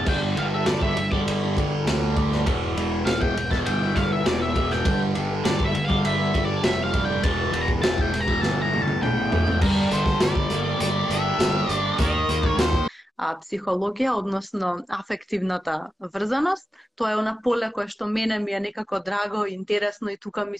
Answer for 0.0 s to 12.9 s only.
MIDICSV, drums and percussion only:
0, 0, Header, 1, 2, 480
1, 0, Start_track
1, 0, Tempo, 598205
1, 52, Time_signature, 4, 2, 24, 8
1, 5812, Tempo, 592885
1, 10376, End_track
2, 0, Start_track
2, 0, Title_t, "Drums"
2, 52, Note_on_c, 9, 36, 108
2, 53, Note_on_c, 9, 49, 95
2, 133, Note_off_c, 9, 36, 0
2, 133, Note_off_c, 9, 49, 0
2, 298, Note_on_c, 9, 51, 71
2, 378, Note_off_c, 9, 51, 0
2, 531, Note_on_c, 9, 51, 96
2, 532, Note_on_c, 9, 38, 107
2, 611, Note_off_c, 9, 51, 0
2, 612, Note_off_c, 9, 38, 0
2, 654, Note_on_c, 9, 36, 86
2, 734, Note_off_c, 9, 36, 0
2, 776, Note_on_c, 9, 51, 74
2, 856, Note_off_c, 9, 51, 0
2, 895, Note_on_c, 9, 36, 70
2, 976, Note_off_c, 9, 36, 0
2, 1025, Note_on_c, 9, 51, 103
2, 1105, Note_off_c, 9, 51, 0
2, 1258, Note_on_c, 9, 36, 85
2, 1267, Note_on_c, 9, 51, 73
2, 1338, Note_off_c, 9, 36, 0
2, 1347, Note_off_c, 9, 51, 0
2, 1503, Note_on_c, 9, 51, 98
2, 1504, Note_on_c, 9, 38, 107
2, 1584, Note_off_c, 9, 51, 0
2, 1585, Note_off_c, 9, 38, 0
2, 1737, Note_on_c, 9, 36, 84
2, 1737, Note_on_c, 9, 51, 69
2, 1817, Note_off_c, 9, 36, 0
2, 1818, Note_off_c, 9, 51, 0
2, 1864, Note_on_c, 9, 38, 35
2, 1944, Note_off_c, 9, 38, 0
2, 1978, Note_on_c, 9, 36, 109
2, 1979, Note_on_c, 9, 51, 96
2, 2058, Note_off_c, 9, 36, 0
2, 2059, Note_off_c, 9, 51, 0
2, 2226, Note_on_c, 9, 51, 75
2, 2307, Note_off_c, 9, 51, 0
2, 2462, Note_on_c, 9, 51, 93
2, 2463, Note_on_c, 9, 38, 108
2, 2542, Note_off_c, 9, 51, 0
2, 2543, Note_off_c, 9, 38, 0
2, 2580, Note_on_c, 9, 36, 91
2, 2660, Note_off_c, 9, 36, 0
2, 2707, Note_on_c, 9, 51, 69
2, 2787, Note_off_c, 9, 51, 0
2, 2818, Note_on_c, 9, 36, 71
2, 2824, Note_on_c, 9, 38, 38
2, 2898, Note_off_c, 9, 36, 0
2, 2905, Note_off_c, 9, 38, 0
2, 2940, Note_on_c, 9, 51, 90
2, 3020, Note_off_c, 9, 51, 0
2, 3178, Note_on_c, 9, 36, 78
2, 3182, Note_on_c, 9, 51, 67
2, 3183, Note_on_c, 9, 38, 37
2, 3258, Note_off_c, 9, 36, 0
2, 3262, Note_off_c, 9, 51, 0
2, 3263, Note_off_c, 9, 38, 0
2, 3418, Note_on_c, 9, 51, 92
2, 3419, Note_on_c, 9, 38, 108
2, 3498, Note_off_c, 9, 51, 0
2, 3499, Note_off_c, 9, 38, 0
2, 3656, Note_on_c, 9, 36, 86
2, 3658, Note_on_c, 9, 51, 69
2, 3736, Note_off_c, 9, 36, 0
2, 3739, Note_off_c, 9, 51, 0
2, 3776, Note_on_c, 9, 38, 36
2, 3856, Note_off_c, 9, 38, 0
2, 3894, Note_on_c, 9, 36, 114
2, 3895, Note_on_c, 9, 51, 92
2, 3974, Note_off_c, 9, 36, 0
2, 3975, Note_off_c, 9, 51, 0
2, 4134, Note_on_c, 9, 51, 71
2, 4215, Note_off_c, 9, 51, 0
2, 4375, Note_on_c, 9, 51, 99
2, 4376, Note_on_c, 9, 38, 110
2, 4455, Note_off_c, 9, 51, 0
2, 4456, Note_off_c, 9, 38, 0
2, 4493, Note_on_c, 9, 36, 84
2, 4573, Note_off_c, 9, 36, 0
2, 4612, Note_on_c, 9, 51, 73
2, 4692, Note_off_c, 9, 51, 0
2, 4732, Note_on_c, 9, 36, 75
2, 4813, Note_off_c, 9, 36, 0
2, 4853, Note_on_c, 9, 51, 98
2, 4933, Note_off_c, 9, 51, 0
2, 5091, Note_on_c, 9, 36, 79
2, 5093, Note_on_c, 9, 51, 77
2, 5171, Note_off_c, 9, 36, 0
2, 5173, Note_off_c, 9, 51, 0
2, 5325, Note_on_c, 9, 51, 101
2, 5326, Note_on_c, 9, 38, 110
2, 5405, Note_off_c, 9, 51, 0
2, 5406, Note_off_c, 9, 38, 0
2, 5565, Note_on_c, 9, 51, 75
2, 5567, Note_on_c, 9, 36, 85
2, 5646, Note_off_c, 9, 51, 0
2, 5647, Note_off_c, 9, 36, 0
2, 5806, Note_on_c, 9, 36, 111
2, 5807, Note_on_c, 9, 51, 95
2, 5887, Note_off_c, 9, 36, 0
2, 5888, Note_off_c, 9, 51, 0
2, 6048, Note_on_c, 9, 51, 75
2, 6129, Note_off_c, 9, 51, 0
2, 6167, Note_on_c, 9, 36, 81
2, 6248, Note_off_c, 9, 36, 0
2, 6290, Note_on_c, 9, 51, 102
2, 6291, Note_on_c, 9, 38, 117
2, 6371, Note_off_c, 9, 51, 0
2, 6372, Note_off_c, 9, 38, 0
2, 6409, Note_on_c, 9, 36, 91
2, 6490, Note_off_c, 9, 36, 0
2, 6535, Note_on_c, 9, 51, 71
2, 6536, Note_on_c, 9, 38, 36
2, 6616, Note_off_c, 9, 51, 0
2, 6617, Note_off_c, 9, 38, 0
2, 6650, Note_on_c, 9, 36, 72
2, 6731, Note_off_c, 9, 36, 0
2, 6772, Note_on_c, 9, 38, 66
2, 6853, Note_off_c, 9, 38, 0
2, 7020, Note_on_c, 9, 48, 74
2, 7101, Note_off_c, 9, 48, 0
2, 7134, Note_on_c, 9, 48, 68
2, 7215, Note_off_c, 9, 48, 0
2, 7259, Note_on_c, 9, 47, 82
2, 7340, Note_off_c, 9, 47, 0
2, 7495, Note_on_c, 9, 43, 96
2, 7576, Note_off_c, 9, 43, 0
2, 7617, Note_on_c, 9, 43, 88
2, 7698, Note_off_c, 9, 43, 0
2, 7732, Note_on_c, 9, 36, 112
2, 7734, Note_on_c, 9, 49, 123
2, 7813, Note_off_c, 9, 36, 0
2, 7815, Note_off_c, 9, 49, 0
2, 7973, Note_on_c, 9, 42, 82
2, 8054, Note_off_c, 9, 42, 0
2, 8091, Note_on_c, 9, 36, 85
2, 8093, Note_on_c, 9, 38, 37
2, 8172, Note_off_c, 9, 36, 0
2, 8174, Note_off_c, 9, 38, 0
2, 8209, Note_on_c, 9, 42, 104
2, 8210, Note_on_c, 9, 38, 117
2, 8290, Note_off_c, 9, 42, 0
2, 8291, Note_off_c, 9, 38, 0
2, 8331, Note_on_c, 9, 36, 89
2, 8412, Note_off_c, 9, 36, 0
2, 8449, Note_on_c, 9, 42, 83
2, 8530, Note_off_c, 9, 42, 0
2, 8694, Note_on_c, 9, 42, 108
2, 8775, Note_off_c, 9, 42, 0
2, 8938, Note_on_c, 9, 42, 85
2, 9019, Note_off_c, 9, 42, 0
2, 9179, Note_on_c, 9, 42, 108
2, 9180, Note_on_c, 9, 38, 111
2, 9260, Note_off_c, 9, 42, 0
2, 9261, Note_off_c, 9, 38, 0
2, 9414, Note_on_c, 9, 42, 81
2, 9495, Note_off_c, 9, 42, 0
2, 9650, Note_on_c, 9, 42, 108
2, 9654, Note_on_c, 9, 36, 121
2, 9731, Note_off_c, 9, 42, 0
2, 9735, Note_off_c, 9, 36, 0
2, 9897, Note_on_c, 9, 42, 83
2, 9978, Note_off_c, 9, 42, 0
2, 10014, Note_on_c, 9, 36, 85
2, 10095, Note_off_c, 9, 36, 0
2, 10138, Note_on_c, 9, 42, 102
2, 10139, Note_on_c, 9, 38, 121
2, 10219, Note_off_c, 9, 42, 0
2, 10220, Note_off_c, 9, 38, 0
2, 10253, Note_on_c, 9, 36, 88
2, 10253, Note_on_c, 9, 38, 35
2, 10334, Note_off_c, 9, 36, 0
2, 10334, Note_off_c, 9, 38, 0
2, 10376, End_track
0, 0, End_of_file